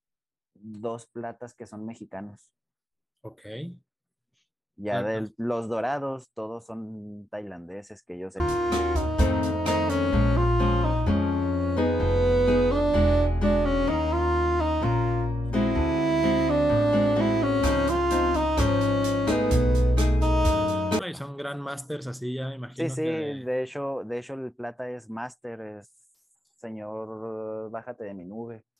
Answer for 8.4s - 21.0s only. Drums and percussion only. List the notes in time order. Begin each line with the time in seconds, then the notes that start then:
8.48 closed hi-hat
8.72 cross-stick, closed hi-hat
8.95 kick, closed hi-hat
9.19 kick, closed hi-hat
9.43 closed hi-hat
9.66 cross-stick, closed hi-hat
9.89 closed hi-hat
17.63 kick, cross-stick, closed hi-hat
17.87 closed hi-hat
18.10 closed hi-hat
18.34 kick, closed hi-hat
18.57 kick, cross-stick, closed hi-hat
18.81 closed hi-hat
19.04 closed hi-hat
19.27 kick, cross-stick, closed hi-hat
19.51 kick, closed hi-hat
19.75 closed hi-hat
19.98 cross-stick, closed hi-hat
20.21 kick, closed hi-hat
20.45 kick, closed hi-hat
20.68 closed hi-hat
20.92 cross-stick, closed hi-hat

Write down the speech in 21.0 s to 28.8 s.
No, y son Grand Masters así, ya me imagino. Sí, sí, de, hecho, de hecho el plata es Master, es señor, bájate de mi nube.